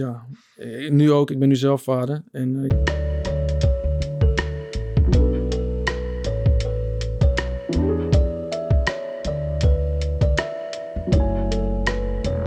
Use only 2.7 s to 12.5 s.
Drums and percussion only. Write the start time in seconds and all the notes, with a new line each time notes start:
2.71 kick
2.87 cross-stick, closed hi-hat
3.25 cross-stick, closed hi-hat
3.49 closed hi-hat
3.61 kick, closed hi-hat
4.02 closed hi-hat
4.21 kick
4.38 cross-stick, closed hi-hat
4.73 closed hi-hat
4.97 kick
5.12 kick, closed hi-hat
5.52 closed hi-hat
5.87 cross-stick, closed hi-hat
6.24 closed hi-hat
6.46 kick
6.60 closed hi-hat
7.01 closed hi-hat
7.21 kick, closed hi-hat
7.37 cross-stick, closed hi-hat
7.73 closed hi-hat
8.13 kick, closed hi-hat
8.53 closed hi-hat
8.71 kick
8.87 cross-stick, closed hi-hat
9.25 closed hi-hat
9.61 kick, closed hi-hat
10.01 closed hi-hat
10.21 kick, closed hi-hat
10.37 cross-stick, closed hi-hat
10.73 closed hi-hat
11.12 kick, closed hi-hat
11.52 closed hi-hat
11.86 cross-stick, closed hi-hat
12.24 closed hi-hat